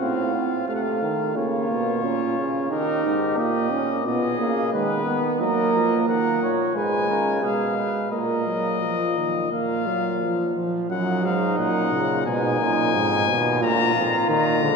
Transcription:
0.00 0.50 A2 medium
0.00 0.31 C4 medium
0.00 1.31 F4 medium
0.00 0.63 F5 medium
0.34 0.67 C4 medium
0.67 1.01 C3 medium
0.67 1.35 A3 medium
0.67 0.76 F5 medium
0.75 0.84 F#5 medium
0.82 1.36 F5 medium
1.02 1.38 D#3 medium
1.36 1.70 C#3 medium
1.36 2.05 A#3 medium
1.36 2.68 F4 medium
1.36 2.69 C#5 medium
1.70 2.05 B2 medium
2.03 2.37 A#2 medium
2.03 2.70 C#4 medium
2.38 2.71 C#3 medium
2.70 3.04 D#3 medium
2.70 3.39 D#4 loud
2.70 3.90 G4 medium
2.70 3.37 A#4 medium
3.05 3.40 G#2 medium
3.38 3.71 A#2 medium
3.38 3.73 A#3 medium
3.38 4.05 D#5 medium
3.72 4.07 A#2 medium
3.72 4.07 C#4 medium
4.05 4.39 B2 medium
4.05 4.39 B3 medium
4.05 4.73 G#4 medium
4.05 4.73 D#5 medium
4.39 4.73 C#3 medium
4.39 4.72 A#3 medium
4.73 5.42 D#3 medium
4.73 5.06 G#3 medium
4.73 5.40 B4 medium
5.06 5.40 B3 medium
5.40 5.74 F#3 medium
5.40 6.45 A#3 medium
5.40 6.07 A#4 medium
5.40 6.07 D#5 medium
5.75 6.07 F3 medium
6.08 6.41 D#3 medium
6.08 6.42 A#4 medium
6.08 6.51 F#5 medium
6.41 6.75 A#2 medium
6.41 6.77 C#5 medium
6.75 7.08 G#2 medium
6.75 7.39 G#3 medium
6.75 7.08 B4 medium
6.75 7.46 G#5 medium
7.09 7.44 C#3 medium
7.09 7.41 A#4 medium
7.42 7.88 B2 medium
7.42 8.10 G#3 medium
7.42 7.76 G#4 medium
7.42 8.12 F5 medium
7.77 8.11 B4 medium
8.11 9.47 A#2 medium
8.11 8.46 A#3 medium
8.11 9.20 A#4 medium
8.11 9.49 D#5 medium
8.47 8.83 F#3 medium
8.82 9.18 F3 medium
9.17 9.51 D#3 medium
9.50 10.53 A#2 medium
9.50 9.88 A#3 medium
9.50 10.51 F4 medium
9.50 10.53 F5 medium
9.87 10.23 F#3 medium
10.21 10.56 F3 medium
10.56 10.89 F3 medium
10.89 11.25 F#2 medium
10.89 11.54 F#3 medium
10.89 12.22 D#4 medium
10.89 11.27 F#5 medium
11.23 11.59 G#2 medium
11.23 11.58 F5 medium
11.57 11.93 F#2 medium
11.57 11.94 A#2 medium
11.57 12.25 F#5 medium
11.91 12.25 A#2 medium
11.91 12.28 C#3 medium
12.25 12.61 G#2 medium
12.25 12.60 B2 medium
12.25 13.59 D#4 medium
12.25 13.59 G#5 loud
12.59 12.93 F#2 medium
12.59 12.96 A#2 medium
12.93 13.27 F2 medium
12.93 13.30 G#2 medium
13.27 13.61 D#2 medium
13.27 13.63 B2 loud
13.60 13.95 D2 medium
13.60 13.95 A#2 loud
13.60 14.75 F4 loud
13.60 14.28 A#5 loud
13.95 14.28 F2 medium
13.95 14.28 A#2 medium
14.28 14.61 A#2 medium
14.28 14.64 D#3 loud
14.28 14.75 A#5 medium
14.62 14.75 G#2 medium
14.62 14.75 D3 loud

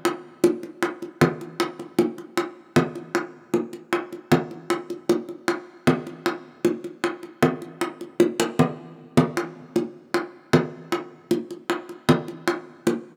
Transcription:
0.05 high bongo medium
0.44 high bongo medium
0.63 high bongo soft
0.83 high bongo medium
1.02 high bongo soft
1.21 high bongo medium
1.21 low bongo medium
1.41 high bongo soft
1.60 high bongo medium
1.79 high bongo soft
1.99 high bongo medium
2.18 high bongo soft
2.37 high bongo medium
2.76 high bongo medium
2.76 low bongo medium
2.95 high bongo soft
3.15 high bongo medium
3.54 high bongo medium
3.73 high bongo soft
3.93 high bongo medium
4.12 high bongo soft
4.32 high bongo medium
4.32 low bongo medium
4.51 high bongo soft
4.70 high bongo medium
4.90 high bongo soft
5.09 high bongo medium
5.29 high bongo soft
5.48 high bongo medium
5.87 high bongo medium
5.87 low bongo medium
6.07 high bongo soft
6.26 high bongo medium
6.65 high bongo medium
6.84 high bongo soft
7.04 high bongo medium
7.23 high bongo soft
7.43 high bongo medium
7.43 low bongo medium
7.62 high bongo soft
7.81 high bongo medium
8.01 high bongo soft
8.20 high bongo medium
8.40 high bongo medium
8.59 low bongo medium
9.17 low bongo loud
9.37 high bongo medium
9.76 high bongo medium
10.14 high bongo medium
10.53 high bongo medium
10.53 low bongo medium
10.92 high bongo medium
11.31 high bongo medium
11.51 high bongo soft
11.70 high bongo medium
11.89 high bongo soft
12.09 high bongo medium
12.09 low bongo medium
12.28 high bongo soft
12.48 high bongo medium
12.87 high bongo medium

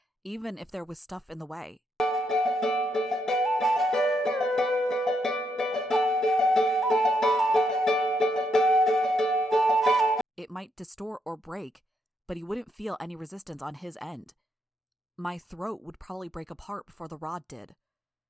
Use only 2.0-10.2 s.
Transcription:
2.00 2.28 A4 medium
2.00 2.29 D5 medium
2.00 2.11 F#5 medium
2.00 2.29 F#5 medium
2.14 2.28 F#5 medium
2.29 2.45 A4 soft
2.29 2.46 D5 medium
2.29 2.91 F#5 medium
2.29 2.44 F#5 medium
2.46 2.62 D5 soft
2.46 2.62 F#5 soft
2.62 2.93 A4 medium
2.62 2.94 D5 medium
2.62 2.95 F#5 medium
2.94 3.11 A4 medium
2.94 3.11 D5 medium
2.94 3.10 F#5 medium
3.11 3.27 D5 soft
3.11 3.27 F#5 soft
3.28 3.59 B4 medium
3.28 3.60 D5 medium
3.28 3.61 F#5 medium
3.28 3.47 F#5 medium
3.45 3.61 A5 medium
3.60 3.77 B4 medium
3.60 3.77 D5 medium
3.60 3.75 F#5 medium
3.60 3.77 A5 medium
3.76 3.92 D5 soft
3.76 3.93 F#5 soft
3.76 3.93 F#5 medium
3.93 4.24 B4 medium
3.93 4.25 D5 medium
3.93 4.27 D5 medium
3.93 4.26 F#5 medium
4.25 4.42 B4 medium
4.25 5.58 B4 medium
4.25 4.41 D5 medium
4.25 4.39 F#5 medium
4.40 4.57 D5 soft
4.40 4.57 F#5 soft
4.58 4.89 B4 medium
4.58 4.90 D5 medium
4.58 4.90 F#5 medium
4.91 5.08 B4 medium
4.91 5.07 D5 medium
4.91 5.06 F#5 medium
5.07 5.23 D5 soft
5.07 5.24 F#5 medium
5.25 5.57 B4 medium
5.25 5.58 D5 medium
5.25 5.58 F#5 medium
5.58 5.74 B4 medium
5.58 5.75 D5 medium
5.58 5.73 F#5 medium
5.74 5.90 D5 soft
5.74 5.90 F#5 soft
5.90 6.21 A4 medium
5.90 6.22 D5 medium
5.90 6.22 F#5 medium
5.90 5.97 A5 medium
5.96 6.22 F#5 medium
6.22 6.39 A4 medium
6.22 6.39 D5 medium
6.22 6.38 F#5 medium
6.22 6.84 F#5 medium
6.39 6.55 D5 soft
6.39 6.56 F#5 medium
6.56 6.89 A4 medium
6.56 6.89 D5 medium
6.56 6.90 F#5 medium
6.83 6.92 B5 medium
6.90 7.06 A4 medium
6.90 7.05 D5 medium
6.90 7.04 F#5 medium
6.90 7.24 A5 medium
7.05 7.21 D5 soft
7.05 7.21 F#5 medium
7.22 7.53 A4 medium
7.22 7.53 D5 medium
7.22 7.54 F#5 medium
7.22 7.41 B5 loud
7.39 7.58 A5 medium
7.54 7.71 A4 medium
7.54 7.70 D5 medium
7.54 7.68 F#5 medium
7.54 7.72 F#5 medium
7.69 7.86 D5 soft
7.69 7.87 F#5 medium
7.69 8.18 F#5 medium
7.87 8.19 A4 medium
7.87 8.20 D5 medium
7.87 8.20 F#5 medium
8.20 8.37 A4 medium
8.20 8.36 D5 medium
8.20 8.35 F#5 medium
8.36 8.53 D5 soft
8.36 8.53 F#5 medium
8.54 8.85 A4 medium
8.54 8.86 D5 medium
8.54 8.85 F#5 medium
8.54 8.87 F#5 medium
8.86 9.03 A4 medium
8.86 9.03 D5 medium
8.86 9.49 F#5 medium
8.86 9.02 F#5 medium
9.04 9.18 D5 soft
9.04 9.18 F#5 soft
9.19 9.51 A4 medium
9.19 9.51 D5 medium
9.19 9.52 F#5 medium
9.51 9.69 A4 medium
9.51 9.69 D5 medium
9.51 9.68 F#5 medium
9.51 9.82 A5 medium
9.69 9.85 D5 soft
9.69 9.86 F#5 medium
9.83 10.18 A4 medium
9.83 10.19 D5 medium
9.83 10.01 B5 loud
9.87 10.20 F#5 medium
10.00 10.16 A5 medium
10.17 10.21 F#5 medium

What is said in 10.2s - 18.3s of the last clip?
It might distort or break, but he wouldn't feel any resistance on his end. My throat would probably break apart before the rod did.